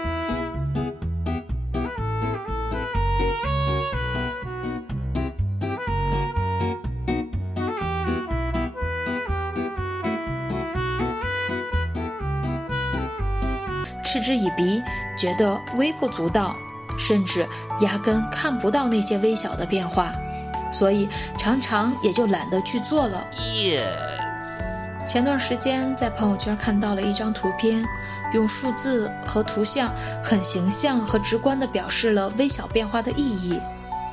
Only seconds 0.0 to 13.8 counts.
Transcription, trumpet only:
Already playing: E4
1.74 G4
1.85 B4
1.96 A4
2.34 G4
2.45 A4
2.74 B4
2.94 A#4
3.44 C#5
3.94 B4
4.45 F#4
5.67 G4
5.77 B4
5.87 A#4
6.33 A#4
7.59 F#4
7.68 A4
7.78 G4
8.04 F#4
8.27 E4
8.53 E4
8.76 B4
9.26 G4
9.52 G4
9.76 F#4
10.03 E4
10.52 E4
10.74 F#4
11.00 A4
11.22 B4
11.50 B4
11.72 B4
11.97 A4
12.19 G4
12.46 E4
12.69 B4
12.98 A4
13.19 G4
13.67 F#4

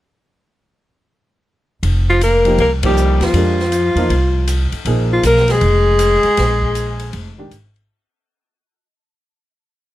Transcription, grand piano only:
2.45 F3 A#3 D#4 G4
2.83 F3 A#3 D#4 G4
3.35 G#3 D4 G4 A#4
3.97 F3 A#3 D#4 F4
4.86 F3 A#3 D#4 G#4
7.38 D#3 G#3 D4 G4

